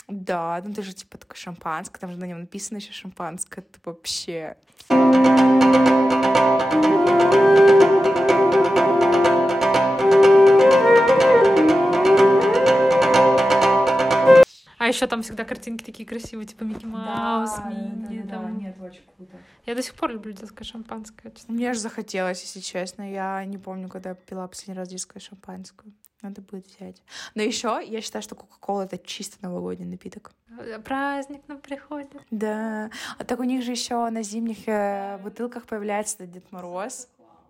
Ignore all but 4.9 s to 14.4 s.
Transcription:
4.90 5.08 C3 medium
4.90 5.09 G3 loud
4.90 6.34 C4 medium
5.13 5.23 C3 medium
5.13 5.23 G3 medium
5.24 5.34 C3 medium
5.24 5.35 G3 medium
5.37 5.57 C3 medium
5.37 5.57 G3 loud
5.61 5.71 C3 medium
5.61 5.71 G3 loud
5.73 5.83 C3 medium
5.73 5.84 G3 medium
5.86 6.05 C3 loud
5.86 6.06 G3 loud
6.10 6.20 C3 medium
6.10 6.21 G3 medium
6.23 6.32 C3 medium
6.23 6.33 G3 medium
6.35 6.54 C3 loud
6.35 6.55 G3 loud
6.59 6.69 C3 medium
6.59 6.69 G3 medium
6.71 6.80 C3 medium
6.71 6.81 G3 medium
6.71 6.91 D#4 medium
6.83 7.02 C3 medium
6.83 7.03 G3 medium
6.89 6.96 G4 medium
6.95 7.32 F4 medium
7.07 7.17 C3 medium
7.07 7.17 G3 medium
7.20 7.29 C3 medium
7.20 7.30 G3 medium
7.31 7.51 C3 medium
7.31 7.52 G3 medium
7.31 7.83 G4 loud
7.56 7.65 C3 medium
7.56 7.66 G3 medium
7.68 7.77 C3 medium
7.68 7.78 G3 medium
7.80 7.99 C3 medium
7.80 8.00 G3 medium
7.80 7.90 F4 medium
7.89 7.98 G4 medium
7.97 8.05 F4 medium
8.04 8.14 C3 medium
8.04 8.15 G3 medium
8.04 8.16 G4 medium
8.14 8.26 C3 medium
8.14 8.27 G3 medium
8.14 8.24 F4 medium
8.22 8.31 G4 medium
8.29 8.48 C3 medium
8.29 8.49 G3 medium
8.29 8.38 F4 medium
8.37 8.47 G4 medium
8.45 8.54 F4 medium
8.52 8.62 C3 medium
8.52 8.63 G3 medium
8.52 8.62 G4 medium
8.60 8.70 F4 soft
8.64 8.74 C3 medium
8.64 8.75 G3 medium
8.68 8.77 G4 medium
8.76 8.96 C3 medium
8.76 8.97 G3 medium
8.76 8.86 F4 medium
8.84 8.91 G4 medium
8.90 9.44 F4 medium
9.01 9.11 C3 medium
9.01 9.12 G3 medium
9.12 9.23 C3 medium
9.12 9.23 G3 medium
9.24 9.44 C3 medium
9.24 9.45 G3 medium
9.49 9.59 C3 medium
9.49 9.60 G3 medium
9.61 9.71 C3 medium
9.61 9.72 G3 medium
9.74 9.94 C3 medium
9.74 9.94 G3 loud
9.99 10.08 C3 medium
9.99 10.09 G3 medium
9.99 10.60 G4 medium
10.11 10.21 C3 medium
10.11 10.21 G3 medium
10.23 10.42 C3 medium
10.23 10.43 G3 loud
10.47 10.57 C3 medium
10.47 10.57 G3 medium
10.59 10.69 C3 medium
10.59 10.70 G3 medium
10.59 10.83 C5 medium
10.71 10.91 C3 medium
10.71 10.91 G3 medium
10.84 11.11 A#4 medium
10.96 11.05 C3 medium
10.96 11.06 G3 medium
11.08 11.18 C3 medium
11.08 11.18 G3 medium
11.08 11.18 C5 medium
11.18 11.40 C3 medium
11.18 11.40 G3 loud
11.18 11.31 C5 medium
11.30 11.42 A#4 medium
11.40 11.58 G4 medium
11.44 11.54 C3 medium
11.44 11.55 G3 medium
11.57 11.66 C3 medium
11.57 11.67 G3 medium
11.57 11.71 D#4 medium
11.69 11.88 C3 medium
11.69 11.89 G3 medium
11.69 11.94 F4 medium
11.92 12.03 C3 medium
11.92 12.03 G3 medium
11.92 12.43 G4 medium
12.05 12.15 C3 medium
12.05 12.15 G3 medium
12.17 12.37 C3 medium
12.17 12.37 G3 loud
12.41 12.51 C3 medium
12.41 12.52 G3 medium
12.41 13.80 C5 medium
12.54 12.63 C3 medium
12.54 12.64 G3 medium
12.66 12.85 C3 medium
12.66 12.86 G3 loud
12.91 13.00 C3 medium
12.91 13.01 G3 medium
13.02 13.12 C3 medium
13.02 13.12 G3 medium
13.14 13.34 C3 loud
13.14 13.34 G3 loud
13.38 13.48 C3 medium
13.38 13.48 G3 medium
13.50 13.60 C3 medium
13.50 13.61 G3 loud
13.61 13.82 C3 medium
13.61 13.82 G3 loud
13.87 13.97 C3 medium
13.87 13.97 G3 medium
13.99 14.09 C3 medium
13.99 14.10 G3 medium
14.11 14.31 C3 medium
14.11 14.31 G3 loud
14.27 14.43 C5 loud
14.35 14.43 C3 medium
14.35 14.43 G3 medium

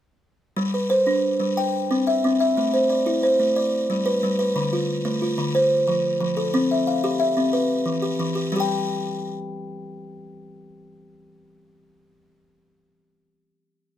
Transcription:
0.56 0.90 G3 medium
0.74 1.24 B4 soft
0.90 1.40 C5 medium
1.07 1.40 D4 medium
1.40 1.57 G3 medium
1.57 2.07 G5 medium
1.91 2.23 C4 medium
2.07 2.39 E5 medium
2.24 2.57 C4 medium
2.40 2.73 E5 medium
2.57 2.90 A3 medium
2.73 3.22 C5 medium
2.90 3.40 D5 medium
3.06 3.40 E4 medium
3.23 3.73 C5 medium
3.40 3.56 A3 medium
3.56 4.06 D5 medium
3.90 4.22 G3 medium
4.06 4.38 B4 medium
4.23 4.56 G3 medium
4.39 4.72 B4 medium
4.56 4.89 D3 medium
4.73 5.21 F4 medium
5.05 5.38 A3 medium
5.22 5.71 F4 medium
5.38 5.54 D3 medium
5.55 6.04 C5 medium
5.88 6.19 F3 medium
6.20 6.53 F3 medium
6.37 6.70 A4 medium
6.54 6.87 C4 medium
6.71 7.18 E5 medium
6.87 7.36 F5 medium
7.04 7.36 G4 medium
7.20 7.69 E5 medium
7.37 7.53 C4 medium
7.53 8.02 B4 medium
7.86 8.18 E3 medium
8.02 8.34 G4 medium
8.20 8.52 E3 medium
8.35 8.55 G4 medium
8.52 12.22 G3 medium
8.56 12.26 G4 medium
8.60 12.30 G5 medium

